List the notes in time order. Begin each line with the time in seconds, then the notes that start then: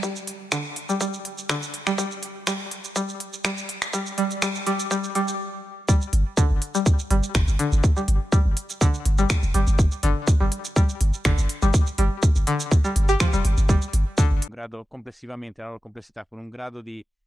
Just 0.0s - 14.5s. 0.03 G3, kick, shaker
0.16 shaker
0.27 open hi-hat
0.52 D3, finger snap, kick, shaker
0.76 open hi-hat
0.89 G3, open hi-hat, shaker
1.01 G3, kick, shaker
1.14 shaker
1.25 open hi-hat
1.38 shaker
1.49 D3, finger snap, kick, shaker
1.62 shaker
1.74 open hi-hat
1.87 G3, finger snap, shaker
1.98 G3, kick, shaker
2.11 shaker
2.23 open hi-hat
2.47 G3, finger snap, kick, shaker
2.71 open hi-hat
2.84 open hi-hat, shaker
2.96 G3, kick, shaker
3.09 shaker
3.20 open hi-hat
3.33 shaker
3.45 G3, finger snap, kick, shaker
3.58 shaker
3.69 open hi-hat
3.82 finger snap, shaker
3.93 G3, kick, shaker
4.06 shaker
4.18 G3, open hi-hat
4.31 open hi-hat, shaker
4.42 G3, finger snap, kick, shaker
4.55 shaker
4.67 G3, open hi-hat
4.79 open hi-hat, shaker
4.91 G3, kick, shaker
5.04 shaker
5.15 G3, open hi-hat
5.28 shaker
5.88 G3, kick, shaker
6.01 shaker
6.13 G1, open hi-hat
6.37 D3, kick, shaker
6.50 G1
6.62 open hi-hat
6.75 G3, open hi-hat, shaker
6.86 kick, shaker
6.99 shaker
7.10 G1 G3, open hi-hat
7.23 shaker
7.35 G1, finger snap, kick, shaker
7.48 G1, shaker
7.59 D3, open hi-hat
7.72 G1, shaker
7.84 kick, shaker
7.97 G3, shaker
8.08 G1, open hi-hat
8.32 G3, kick, shaker
8.45 G1
8.57 open hi-hat
8.70 open hi-hat, shaker
8.81 D3, kick, shaker
8.94 shaker
9.05 G1, open hi-hat
9.18 G3, shaker
9.30 finger snap, kick, shaker
9.43 F1, shaker
9.54 G1 G3, open hi-hat
9.67 G1, shaker
9.79 kick, shaker
9.92 shaker
10.03 G1 D3, open hi-hat
10.27 kick, shaker
10.40 G1 G3
10.52 open hi-hat
10.65 open hi-hat, shaker
10.76 G3, kick, shaker
10.89 shaker
11.01 G1, open hi-hat
11.14 shaker
11.25 G1 D3, finger snap, kick, shaker
11.38 G1, shaker
11.49 open hi-hat
11.62 G1 G3, shaker
11.74 kick, shaker
11.87 shaker
11.98 G1 G3, open hi-hat
12.23 kick, shaker
12.36 G1, shaker
12.47 D3, open hi-hat
12.60 open hi-hat, shaker
12.71 kick, shaker
12.84 G3, shaker
12.96 G1, open hi-hat
13.09 G4, shaker
13.20 F3, finger snap, kick, shaker
13.33 F1 G3, shaker
13.45 G1, open hi-hat
13.57 G1, shaker
13.69 G3, kick, shaker
13.82 shaker
13.93 G1, open hi-hat
14.18 D3, kick, shaker
14.31 G1
14.42 open hi-hat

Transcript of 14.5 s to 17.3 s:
grado, complessivamente, la loro complessità, con un grado di,